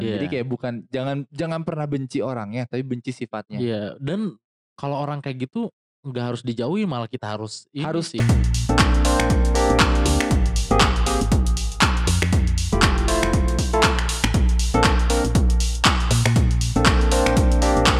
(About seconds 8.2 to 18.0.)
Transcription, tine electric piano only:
8.69 9.02 A#3 medium
8.69 9.02 C4 medium
8.69 9.02 D4 medium
8.69 9.02 A4 medium
9.05 9.53 A#3 medium
9.05 9.53 C4 medium
9.05 9.53 D4 medium
9.05 9.53 C5 medium
9.55 10.29 A#3 medium
9.55 10.30 C4 medium
9.55 10.30 D4 medium
9.55 10.30 G4 loud
10.71 10.87 A#3 medium
10.71 10.87 C4 medium
10.71 10.87 G4 medium
10.71 10.87 G#4 loud
11.06 11.19 A#3 medium
11.06 11.19 C4 medium
11.06 11.19 G4 medium
11.06 11.19 G#4 loud
12.72 13.06 A3 medium
12.72 13.06 E4 medium
12.72 13.06 F4 medium
12.72 13.06 G4 medium
13.08 13.56 A3 medium
13.08 13.56 E4 medium
13.08 13.56 F4 medium
13.08 13.56 C5 medium
13.73 13.89 A3 medium
13.73 13.89 E4 medium
13.73 13.89 F4 medium
13.73 13.90 A4 loud
14.74 14.90 A#3 medium
14.74 14.90 C4 medium
14.74 14.90 D4 medium
14.74 14.90 A4 loud
15.10 15.22 A#3 medium
15.10 15.23 C4 medium
15.10 15.23 D4 medium
15.10 15.23 A#4 medium
16.76 17.09 A#3 medium
16.76 17.09 C4 medium
16.76 17.09 D4 medium
16.76 17.09 A4 medium
17.11 17.59 A#3 medium
17.11 17.59 C4 medium
17.11 17.60 D4 medium
17.11 17.60 C5 medium
17.61 18.00 A#3 medium
17.61 18.00 C4 medium
17.61 18.00 D4 medium
17.61 18.00 G4 medium

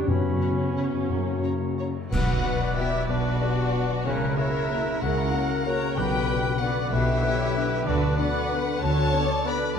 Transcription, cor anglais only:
0.00 0.82 C#5 medium
1.11 1.92 C#5 medium
2.13 2.80 F#4 medium
2.78 3.12 E4 medium
3.10 4.05 D4 medium
4.05 4.39 C#4 medium
4.38 5.03 E4 medium
5.02 5.66 F#4 medium
5.66 5.99 A#4 medium
5.98 6.63 G4 loud
6.61 6.95 F#4 medium
6.93 7.88 E4 medium
7.87 8.20 D4 medium
8.18 8.61 F#4 medium
8.82 9.48 A4 loud
9.46 9.77 B4 medium

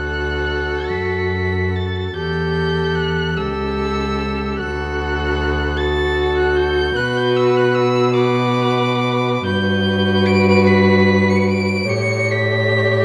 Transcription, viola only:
0.00 2.12 F#4 medium
2.16 3.34 G4 medium
3.37 4.61 G4 medium
4.59 5.77 F#4 medium
5.78 6.94 F#4 loud
6.96 8.12 F#4 loud
8.15 9.42 F#4 loud
9.45 11.85 F#4 loud
11.89 13.05 G4 loud

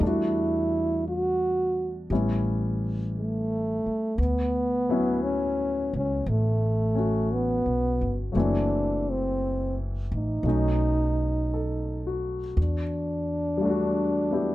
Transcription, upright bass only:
0.00 2.06 E2 medium
2.10 3.81 A1 medium
3.86 muted upright bass stroke soft
4.18 5.89 D2 medium
5.93 6.24 C#2 medium
6.26 7.61 A1 medium
7.66 7.98 B1 medium
8.01 8.33 G1 medium
8.35 10.07 F#1 medium
10.12 10.42 A1 medium
10.43 12.52 B1 medium
12.57 14.55 E2 medium

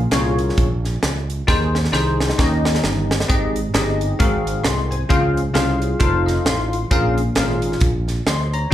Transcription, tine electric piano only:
0.00 0.35 A#2 medium
0.12 0.65 C#4 loud
0.12 0.65 F4 medium
0.12 0.65 G#4 medium
0.12 0.65 A#4 medium
0.12 0.66 C#5 loud
1.47 2.16 D#3 medium
1.47 1.77 D#4 loud
1.47 1.77 G#4 medium
1.47 1.78 C5 loud
1.92 2.37 D#4 loud
1.92 2.38 G#4 medium
1.92 2.39 C5 loud
2.38 3.06 D#3 medium
2.38 3.14 C#4 medium
2.38 3.14 D#4 medium
2.38 3.14 G4 medium
2.38 3.14 A#4 medium
2.38 2.45 C#5 medium
2.44 3.17 D#5 loud
3.28 3.97 G#2 medium
3.28 3.58 C4 medium
3.28 3.58 D#4 medium
3.28 3.58 G4 medium
3.28 3.58 G#4 medium
3.28 3.59 D#5 loud
3.74 4.18 C4 medium
3.74 4.19 D#4 medium
3.74 4.20 G4 medium
3.74 4.18 G#4 medium
3.74 4.20 D#5 loud
4.19 4.87 G#2 medium
4.19 4.95 C4 medium
4.19 4.95 F#4 medium
4.19 4.95 G#4 medium
4.19 4.95 A#4 medium
4.19 4.65 F5 loud
4.64 4.90 D#5 medium
4.64 4.89 C6 medium
4.91 5.08 C5 medium
4.91 5.34 G#5 medium
5.09 5.77 C#3 medium
5.09 5.39 C#4 loud
5.09 5.39 F4 medium
5.09 5.39 G#4 medium
5.09 5.39 C5 medium
5.09 5.39 F5 loud
5.54 6.00 C#4 medium
5.54 5.98 F4 medium
5.54 6.00 G#4 medium
5.54 5.98 C5 medium
5.54 5.99 F5 loud
6.00 6.76 D#4 medium
6.00 6.76 F4 medium
6.00 6.76 A4 medium
6.00 6.76 C5 medium
6.00 6.76 F5 loud
6.26 6.44 D#5 medium
6.46 6.88 C6 medium
6.91 7.59 A#2 medium
6.91 7.20 C#4 loud
6.91 7.20 F4 medium
6.91 7.20 G#4 medium
6.91 7.21 A#4 medium
6.91 7.21 F5 loud
7.36 7.89 C#4 medium
7.36 7.89 F4 medium
7.36 7.90 G#4 medium
7.36 7.89 A#4 medium
7.36 7.90 F5 medium
8.27 8.52 D#5 medium
8.27 8.52 C6 medium
8.54 8.73 C#5 medium
8.54 8.73 A#5 medium

